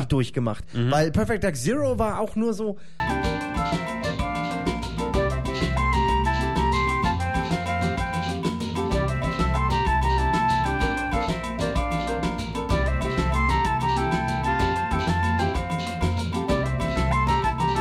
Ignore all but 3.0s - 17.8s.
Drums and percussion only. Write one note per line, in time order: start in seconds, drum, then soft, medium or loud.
3.01 low conga medium
3.07 closed hi-hat soft
3.07 low agogo medium
3.17 high conga medium
3.17 low conga soft
3.23 kick medium
3.23 closed hi-hat medium
3.23 muted conga medium
3.23 low conga medium
3.23 low agogo medium
3.23 shekere medium
3.41 closed hi-hat soft
3.48 high conga medium
3.54 kick medium
3.54 closed hi-hat soft
3.54 low conga medium
3.54 low agogo medium
3.54 shekere soft
3.65 muted conga medium
3.65 shekere medium
3.72 snare medium
3.72 closed hi-hat medium
3.80 low conga medium
3.86 closed hi-hat soft
3.86 high conga medium
3.86 low conga soft
3.86 low agogo medium
4.03 closed hi-hat soft
4.03 muted conga medium
4.03 low conga medium
4.03 shekere medium
4.19 kick medium
4.19 closed hi-hat medium
4.19 low agogo medium
4.27 high conga medium
4.35 closed hi-hat soft
4.35 low conga medium
4.35 low agogo medium
4.35 shekere soft
4.43 muted conga medium
4.43 shekere medium
4.51 closed hi-hat soft
4.51 low conga soft
4.59 low conga medium
4.66 snare medium
4.66 closed hi-hat medium
4.66 high conga medium
4.66 low agogo medium
4.82 closed hi-hat soft
4.82 muted conga medium
4.82 shekere medium
4.90 low conga medium
4.98 closed hi-hat medium
4.98 low agogo medium
5.06 high conga medium
5.06 low conga soft
5.13 kick medium
5.13 closed hi-hat medium
5.13 muted conga medium
5.13 low conga medium
5.13 low agogo medium
5.13 shekere medium
5.30 closed hi-hat soft
5.38 high conga medium
5.45 kick medium
5.45 closed hi-hat medium
5.45 low agogo medium
5.45 shekere soft
5.53 muted conga medium
5.53 shekere medium
5.61 snare medium
5.61 closed hi-hat medium
5.69 low conga medium
5.77 closed hi-hat soft
5.77 high conga medium
5.77 low conga soft
5.77 low agogo medium
5.93 closed hi-hat soft
5.93 muted conga medium
5.93 low conga medium
5.93 shekere medium
6.08 kick medium
6.08 closed hi-hat medium
6.08 low agogo medium
6.17 high conga medium
6.24 closed hi-hat soft
6.24 low agogo medium
6.24 shekere soft
6.33 muted conga medium
6.33 low conga soft
6.33 shekere medium
6.41 closed hi-hat soft
6.41 low conga soft
6.49 low conga medium
6.56 snare medium
6.56 closed hi-hat medium
6.56 high conga medium
6.56 low agogo medium
6.72 closed hi-hat soft
6.72 muted conga medium
6.72 shekere medium
6.80 low conga medium
6.87 closed hi-hat soft
6.87 low agogo medium
6.95 high conga medium
6.95 low conga soft
7.03 kick medium
7.03 closed hi-hat medium
7.03 muted conga medium
7.03 low conga medium
7.03 low agogo medium
7.03 shekere loud
7.20 closed hi-hat soft
7.20 low conga soft
7.26 high conga medium
7.34 kick medium
7.34 closed hi-hat soft
7.34 low conga medium
7.34 low agogo medium
7.34 shekere soft
7.42 muted conga medium
7.42 shekere medium
7.51 snare medium
7.51 closed hi-hat medium
7.59 shekere soft
7.66 closed hi-hat soft
7.66 high conga medium
7.66 low agogo medium
7.73 low conga soft
7.81 closed hi-hat soft
7.81 muted conga medium
7.81 low conga medium
7.81 shekere medium
7.97 kick medium
7.97 closed hi-hat medium
7.97 low agogo medium
8.06 high conga medium
8.06 shekere soft
8.13 closed hi-hat soft
8.13 low conga medium
8.13 low agogo medium
8.13 shekere soft
8.20 muted conga medium
8.20 shekere medium
8.29 closed hi-hat medium
8.36 low conga medium
8.43 snare medium
8.43 closed hi-hat medium
8.43 high conga loud
8.43 low agogo medium
8.60 closed hi-hat soft
8.60 muted conga medium
8.60 shekere medium
8.68 low conga medium
8.68 shekere soft
8.75 closed hi-hat medium
8.75 low conga soft
8.75 low agogo medium
8.83 high conga medium
8.83 low conga soft
8.83 shekere soft
8.91 kick medium
8.91 closed hi-hat medium
8.91 muted conga loud
8.91 low conga loud
8.91 low agogo medium
8.91 shekere medium
9.08 closed hi-hat soft
9.15 high conga medium
9.22 kick medium
9.22 closed hi-hat soft
9.22 low conga medium
9.22 low agogo medium
9.22 shekere soft
9.31 muted conga medium
9.31 shekere medium
9.39 snare medium
9.39 closed hi-hat medium
9.47 low conga medium
9.54 closed hi-hat soft
9.54 high conga medium
9.54 low conga soft
9.54 low agogo medium
9.70 closed hi-hat soft
9.70 muted conga medium
9.70 low conga medium
9.70 shekere medium
9.85 kick medium
9.85 closed hi-hat medium
9.85 low agogo medium
9.95 high conga medium
10.02 closed hi-hat soft
10.02 low conga medium
10.02 low agogo medium
10.02 shekere soft
10.09 muted conga medium
10.09 low conga soft
10.09 shekere medium
10.18 closed hi-hat soft
10.18 low conga soft
10.26 low conga medium
10.33 snare medium
10.33 closed hi-hat medium
10.33 high conga medium
10.33 low agogo medium
10.49 closed hi-hat soft
10.49 muted conga medium
10.49 shekere medium
10.58 low conga medium
10.64 closed hi-hat soft
10.64 low agogo medium
10.73 high conga medium
10.73 low conga soft
10.80 kick medium
10.80 closed hi-hat medium
10.80 muted conga medium
10.80 low conga medium
10.80 low agogo medium
10.80 shekere medium
10.97 closed hi-hat medium
11.11 kick medium
11.11 snare soft
11.11 closed hi-hat medium
11.11 low conga medium
11.11 low agogo medium
11.11 shekere soft
11.20 muted conga medium
11.20 shekere medium
11.28 snare medium
11.28 closed hi-hat medium
11.36 low conga medium
11.43 closed hi-hat medium
11.43 high conga medium
11.43 low agogo medium
11.59 closed hi-hat soft
11.59 muted conga medium
11.59 low conga medium
11.59 shekere medium
11.75 kick medium
11.75 closed hi-hat medium
11.75 low agogo medium
11.91 closed hi-hat soft
11.91 low conga medium
11.91 low agogo medium
11.91 shekere soft
11.98 muted conga medium
11.98 low conga soft
11.98 shekere medium
12.06 closed hi-hat medium
12.06 low conga soft
12.14 low conga medium
12.23 snare medium
12.23 closed hi-hat medium
12.23 high conga medium
12.23 low agogo medium
12.38 closed hi-hat soft
12.38 muted conga medium
12.38 shekere medium
12.46 low conga medium
12.55 closed hi-hat soft
12.55 low agogo medium
12.61 low conga soft
12.69 kick medium
12.69 closed hi-hat medium
12.69 muted conga medium
12.69 low conga loud
12.69 low agogo medium
12.69 shekere medium
12.86 closed hi-hat soft
12.94 high conga medium
13.01 kick medium
13.01 closed hi-hat soft
13.01 low conga medium
13.01 low agogo medium
13.01 shekere soft
13.10 muted conga medium
13.10 shekere medium
13.17 snare medium
13.17 closed hi-hat medium
13.25 low conga medium
13.32 closed hi-hat soft
13.32 high conga medium
13.32 low conga soft
13.32 low agogo medium
13.49 closed hi-hat soft
13.49 muted conga medium
13.49 low conga medium
13.49 shekere medium
13.64 kick medium
13.64 closed hi-hat medium
13.64 low agogo medium
13.73 high conga medium
13.80 closed hi-hat soft
13.80 low conga loud
13.80 low agogo medium
13.80 shekere soft
13.88 muted conga medium
13.88 low conga soft
13.88 shekere medium
13.96 closed hi-hat medium
13.96 low conga soft
14.05 low conga medium
14.11 snare medium
14.11 closed hi-hat medium
14.11 high conga medium
14.11 low agogo medium
14.28 closed hi-hat soft
14.28 muted conga loud
14.28 shekere medium
14.36 low conga medium
14.43 closed hi-hat soft
14.43 low agogo medium
14.52 high conga medium
14.52 low conga soft
14.59 kick medium
14.59 closed hi-hat medium
14.59 muted conga loud
14.59 low conga loud
14.59 low agogo medium
14.59 shekere medium
14.75 closed hi-hat soft
14.83 high conga medium
14.91 kick medium
14.91 closed hi-hat soft
14.91 low conga medium
14.91 low agogo medium
14.99 muted conga medium
14.99 low conga soft
14.99 shekere medium
15.07 snare medium
15.07 closed hi-hat medium
15.15 low conga medium
15.23 closed hi-hat soft
15.23 high conga medium
15.23 low agogo medium
15.23 shekere soft
15.31 low conga soft
15.39 closed hi-hat soft
15.39 muted conga loud
15.39 low conga loud
15.39 shekere medium
15.47 low conga soft
15.47 shekere soft
15.54 kick medium
15.54 closed hi-hat medium
15.54 low agogo medium
15.54 shekere soft
15.63 low conga soft
15.70 closed hi-hat soft
15.70 low conga loud
15.70 low agogo medium
15.78 muted conga medium
15.78 shekere medium
15.86 closed hi-hat medium
15.94 low conga medium
16.01 snare medium
16.01 closed hi-hat medium
16.01 high conga medium
16.01 low conga soft
16.01 low agogo medium
16.09 low conga soft
16.09 shekere soft
16.17 closed hi-hat soft
16.17 muted conga medium
16.17 low conga soft
16.17 shekere medium
16.25 low conga medium
16.33 closed hi-hat medium
16.33 low conga soft
16.33 low agogo medium
16.33 shekere soft
16.41 high conga medium
16.41 low conga soft
16.48 kick medium
16.48 closed hi-hat medium
16.48 muted conga medium
16.48 low conga loud
16.48 low agogo medium
16.48 shekere medium
16.65 closed hi-hat soft
16.73 high conga medium
16.80 kick medium
16.80 closed hi-hat soft
16.80 low conga medium
16.80 low agogo medium
16.80 shekere soft
16.88 muted conga medium
16.88 shekere medium
16.97 snare medium
16.97 closed hi-hat medium
17.05 low conga medium
17.11 closed hi-hat soft
17.11 high conga medium
17.11 low conga soft
17.11 low agogo medium
17.27 closed hi-hat soft
17.27 muted conga loud
17.27 low conga loud
17.27 shekere medium
17.42 kick medium
17.42 closed hi-hat medium
17.42 low agogo medium
17.51 high conga medium
17.58 closed hi-hat soft
17.58 low conga loud
17.58 low agogo medium
17.58 shekere soft
17.68 muted conga medium
17.68 low conga soft
17.68 shekere medium
17.76 closed hi-hat soft
17.76 low conga soft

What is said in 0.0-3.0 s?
durchgemacht. Mhm. Weil Perfect Dark Zero war auch nur so,